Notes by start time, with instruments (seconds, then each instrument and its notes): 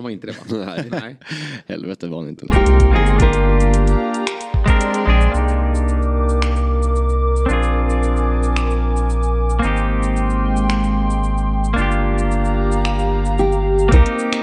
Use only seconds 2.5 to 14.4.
Already playing: analog synth bass D#1, analog synth pad G#3 G5 C6
2.52 clean electric guitar A#3 C4 D#4 A#4, kick, cabasa
2.56 nylon-string guitar G4
2.66 analog synth bass C2, closed hi-hat, cabasa
2.80 kick, closed hi-hat, cabasa
2.92 analog synth bass G1, clean electric guitar A#3 C4 D#4 G#4
2.96 nylon-string guitar G#4
3.06 cabasa
3.16 clean electric guitar A#3 D4, analog synth pad F5 A#5, closed hi-hat, cabasa
3.20 clean electric guitar F4 G4, analog synth pad G4, nylon-string guitar A#4, kick
3.33 closed hi-hat, cabasa
3.61 closed hi-hat, cabasa
3.74 closed hi-hat, cabasa
3.88 closed hi-hat, cabasa
4.15 closed hi-hat, cabasa
4.27 analog synth pad G#4 D5 G5 C6, finger snap, closed hi-hat, cabasa
4.41 closed hi-hat, cabasa
4.54 kick
4.66 clean electric guitar G#3 C4 D4, kick, closed hi-hat, cabasa
4.70 clean electric guitar A#4
4.81 closed hi-hat, cabasa
4.94 closed hi-hat, cabasa
5.06 analog synth bass A#1, clean electric guitar G#3 C4 D4 G#4
5.21 cabasa
5.31 analog synth bass C2, clean electric guitar A#3 D4, analog synth pad A#4 D6, cabasa
5.36 clean electric guitar D#4 G4
5.48 cabasa
5.75 cabasa
5.89 cabasa
6.02 cabasa
6.29 cabasa
6.42 finger snap, cabasa
6.56 cabasa
6.83 cabasa
6.96 cabasa
7.09 cabasa
7.36 cabasa
7.46 analog synth bass A#1, clean electric guitar C4 D4, analog synth pad G#5, cabasa
7.51 clean electric guitar F4 G#4
7.63 cabasa
7.90 cabasa
8.03 cabasa
8.17 cabasa
8.43 cabasa
8.57 finger snap, cabasa
8.70 cabasa
8.97 cabasa
9.10 cabasa
9.23 cabasa
9.50 cabasa
9.59 analog synth pad G#3 G5 C6, clean electric guitar A#3 C4, cabasa
9.64 analog synth bass G#1, clean electric guitar D#4 G4
9.77 cabasa
10.03 cabasa
10.16 cabasa
10.30 cabasa
10.57 cabasa
10.70 finger snap, cabasa
10.84 cabasa
11.10 cabasa
11.24 cabasa
11.38 cabasa
11.64 cabasa
11.74 analog synth bass G1, clean electric guitar A#3 D4, analog synth pad F5 A#5
11.78 clean electric guitar F4 G4, analog synth pad G4, cabasa
11.91 cabasa
12.18 cabasa
12.31 cabasa
12.45 cabasa
12.72 cabasa
12.85 finger snap, cabasa
12.99 cabasa
13.25 cabasa
13.39 nylon-string guitar G4, cabasa
13.52 cabasa
13.79 cabasa
13.89 analog synth bass C2, clean electric guitar A#3 C4, analog synth pad A#4 D6, kick, closed hi-hat, cabasa
13.93 clean electric guitar D#4 G4, nylon-string guitar A#4
14.06 closed hi-hat
14.19 cabasa
14.33 finger snap, closed hi-hat, cabasa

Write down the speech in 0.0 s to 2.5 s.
var inte det va? Nej. Nej. Helvete var han inte.